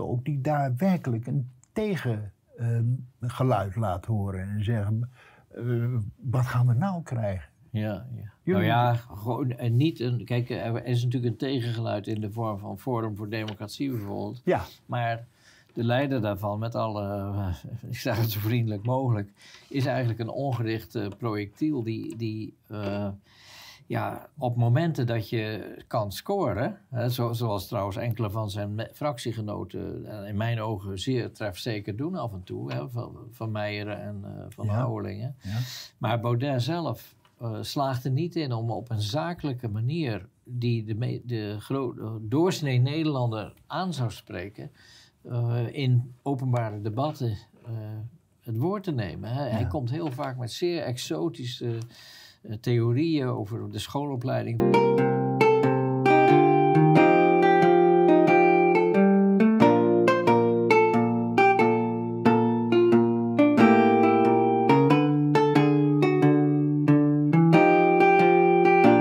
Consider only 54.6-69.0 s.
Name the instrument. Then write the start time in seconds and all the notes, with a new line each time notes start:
hollow-body jazz guitar
Already playing: C3 G3 A#3 F4
54.74 A#4
54.98 C3
55.41 A4
55.63 C3
56.06 G4
56.10 D#4
56.28 D3 F4
56.75 D#3
56.95 F3 C4 D#4 G4
57.42 G4
57.62 F3
58.08 D#4
58.27 F3 G4
58.75 A4
58.94 G3
59.40 A3
59.60 A#2 F3 D4 F4 A#4
60.08 C5
60.27 A#2 A#4
60.71 A4
60.93 A#2
61.38 G4
61.59 A#2 A4
62.26 A#2 A4
62.72 F4
62.92 A#2
63.39 D4
63.57 A2 A3 A#3 E4 G4
64.03 E4
64.25 A#2
64.69 C#3 A#4
64.90 D3 B4
65.35 A4
65.55 D3 G#4
66.02 F#4
66.22 D3
66.88 D3
67.33 E3
67.53 F3 D#4 G4
68.00 G4
68.19 F3
68.65 G4
68.84 A#2 D4 F4 G4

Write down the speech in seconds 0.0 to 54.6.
ook, die daar werkelijk een tegengeluid laat horen en zeggen, eh, wat gaan we nou krijgen? Ja, ja. Jullie- Nou ja, gewoon en niet een. Kijk, er is natuurlijk een tegengeluid in de vorm van Forum voor Democratie bijvoorbeeld. Ja, Maar de leider daarvan, met alle, eh, ik zeg het zo vriendelijk mogelijk, is eigenlijk een ongericht eh, projectiel die, die eh, ja, op momenten dat je kan scoren, hè, zo, zoals trouwens enkele van zijn fractiegenoten eh, in mijn ogen zeer trefzeker doen af en toe, hè, van, van Meijeren en eh, van Ja. Houwelingen. ja. Maar Baudet zelf eh, slaagt er niet in om op een zakelijke manier die de, de doorsnee Nederlander aan zou spreken, in openbare debatten het woord te nemen. Hè. Hij komt heel vaak met zeer exotische theorieën over de schoolopleiding